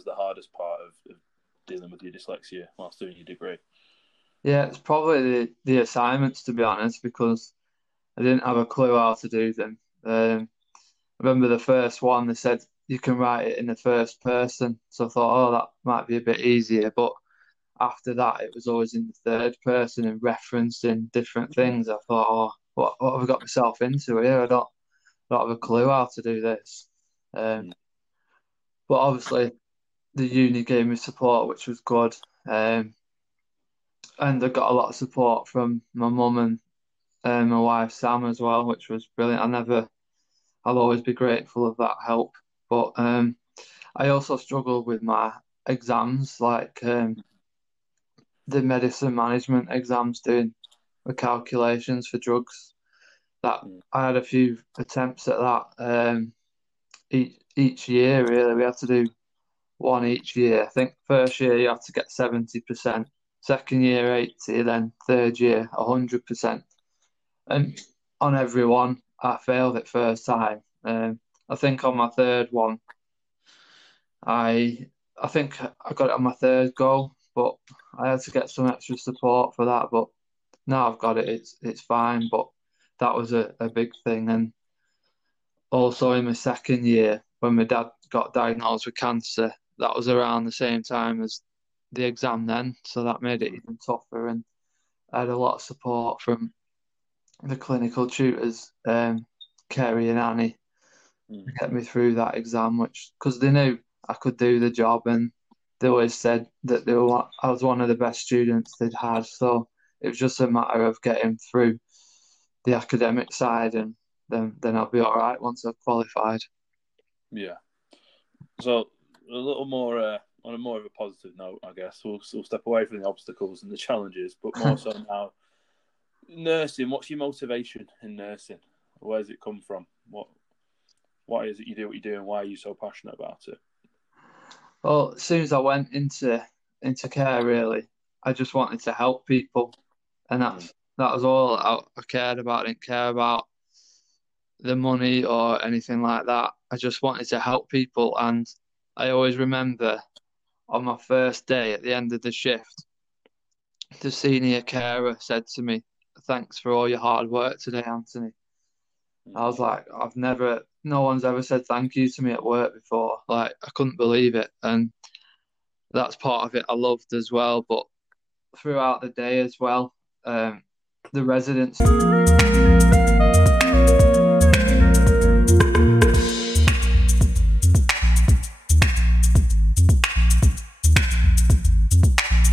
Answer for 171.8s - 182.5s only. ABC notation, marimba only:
X:1
M:4/4
L:1/16
Q:"Swing 16ths" 1/4=112
K:Bbm
V:1 name="Marimba"
B, F,3 A, C F, B B B,4 C z B | B, F,3 A, C F, B B B, z F z B, z B | z16 | z16 |
z16 |]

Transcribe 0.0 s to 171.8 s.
the hardest part of, of dealing with your dyslexia whilst doing your degree? Yeah, it's probably the, the assignments to be honest, because I didn't have a clue how to do them. Um, remember the first one they said you can write it in the first person, so I thought, oh, that might be a bit easier. But after that, it was always in the third person and referencing different things. I thought, oh, what, what have I got myself into here? I don't, I don't have a clue how to do this. Um, but obviously, the uni gave me support, which was good. Um, and I got a lot of support from my mum and uh, my wife Sam as well, which was brilliant. I never, I'll always be grateful of that help. But um, I also struggled with my exams, like um, the medicine management exams, doing the calculations for drugs. That I had a few attempts at that um, each each year. Really, we had to do one each year. I think first year you have to get seventy percent, second year eighty, then third year hundred percent. And on every one, I failed it first time. Um, I think on my third one, I I think I got it on my third goal, but I had to get some extra support for that. But now I've got it, it's it's fine. But that was a, a big thing. And also in my second year, when my dad got diagnosed with cancer, that was around the same time as the exam then, so that made it even tougher. And I had a lot of support from the clinical tutors, um, Kerry and Annie, mm. to get me through that exam, which because they knew I could do the job and they always said that they were I was one of the best students they'd had. So it was just a matter of getting through the academic side, and then then I'll be all right once I've qualified. Yeah. So a little more uh, on a more of a positive note, I guess we'll, we'll step away from the obstacles and the challenges, but more so now. Nursing. What's your motivation in nursing? Where does it come from? What Why is it you do what you do, and why are you so passionate about it? Well, as soon as I went into into care, really, I just wanted to help people, and that's mm. that was all I, I cared about. I didn't care about the money or anything like that. I just wanted to help people, and I always remember on my first day at the end of the shift, the senior carer said to me, "Thanks for all your hard work today, Anthony." I was like, I've never, no one's ever said thank you to me at work before. Like, I couldn't believe it. And that's part of it I loved as well. But throughout the day as well, um, the residents